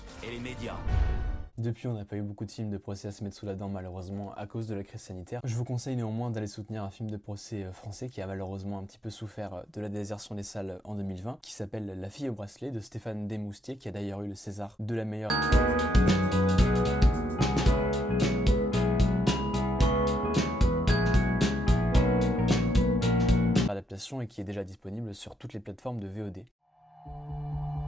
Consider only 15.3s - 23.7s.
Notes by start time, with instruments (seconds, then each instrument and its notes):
Already playing: picked electric bass D2, synth keys A#3 E4 F#4 G#4 D#5, clean electric guitar B3 D#4 A#4, analog synth pad A#4 F#5 G#5 D#6
15.30 glockenspiel G#6
15.42 closed hi-hat, shaker
15.50 picked electric bass D#2, clean electric guitar D#3 F#3 B3 F#4 B4, synth keys B3 D#4 F#4 G#4, analog synth pad B4 D#6, kick, closed hi-hat, shaker
15.55 clean electric guitar G#4, synth keys D#5
15.68 shaker
15.79 closed hi-hat, shaker
15.95 picked electric bass F#2, clean electric guitar G#4, kick, closed hi-hat, shaker
16.06 clean electric guitar C#5, snare, shaker
16.23 shaker
16.32 picked electric bass F#2, clean electric guitar B4, closed hi-hat, shaker
16.49 closed hi-hat, shaker
16.58 picked electric bass B1, clean electric guitar F#3 B3 F#4 G#4, kick, closed hi-hat, shaker
16.75 closed hi-hat, shaker
16.85 picked electric bass C#2, clean electric guitar F#4, closed hi-hat
17.02 kick, closed hi-hat, shaker
17.13 picked electric bass D#2, shaker
17.30 shaker
17.39 picked electric bass C2, clean electric guitar B3 F#4 G#4, snare
17.56 snare, shaker
17.64 picked electric bass C#2, clean electric guitar C#3 G#3 B3 E4 B4, synth keys B3 E4 G#4, kick, closed hi-hat
17.68 clean electric guitar G#4, synth keys C#5
17.93 closed hi-hat
18.09 picked electric bass B1, clean electric guitar G#4
18.20 clean electric guitar C#5, snare, closed hi-hat
18.47 picked electric bass C#2, clean electric guitar B4, kick, closed hi-hat
18.72 picked electric bass B1, clean electric guitar G#3 B3 E4 G#4, closed hi-hat
19.00 picked electric bass B1, clean electric guitar F#4, kick, closed hi-hat
19.27 picked electric bass C#2, glockenspiel B5, snare, closed hi-hat
19.54 picked electric bass C2, clean electric guitar B3 E4 G#4, closed hi-hat
19.79 picked electric bass C#2, clean electric guitar C#3 G#3 B3 E4 B4, synth keys B3 E4 G#4, glockenspiel C#6, kick, closed hi-hat
19.83 clean electric guitar G#4, synth keys C#5
20.07 closed hi-hat
20.23 picked electric bass D#2, clean electric guitar G#4
20.34 clean electric guitar C#5, snare, closed hi-hat
20.61 picked electric bass E2, clean electric guitar B4, kick, closed hi-hat
20.87 picked electric bass A#1, clean electric guitar G#3 B3 E4 G#4, glockenspiel G#6, kick, closed hi-hat
21.05 snare
21.14 picked electric bass B1, clean electric guitar F#4, kick, closed hi-hat
21.41 picked electric bass C#2, snare, closed hi-hat
21.67 picked electric bass A#1, clean electric guitar B3 E4 G#4, kick, closed hi-hat
21.92 picked electric bass B1, clean electric guitar D#3 A#3 C#4, synth keys B3 D#4 A#4, kick, closed hi-hat
21.96 clean electric guitar F#4 B4, synth keys C#5
22.21 closed hi-hat
22.38 picked electric bass A#1, clean electric guitar A#4
22.48 clean electric guitar C#5, snare, closed hi-hat
22.75 picked electric bass B1, clean electric guitar B4, kick, closed hi-hat
23.01 picked electric bass A#1, clean electric guitar D#3 A#3 C#4 F#4 A#4, closed hi-hat
23.19 snare
23.28 picked electric bass A#1, clean electric guitar F#4, kick, closed hi-hat
23.55 picked electric bass B1, snare, closed hi-hat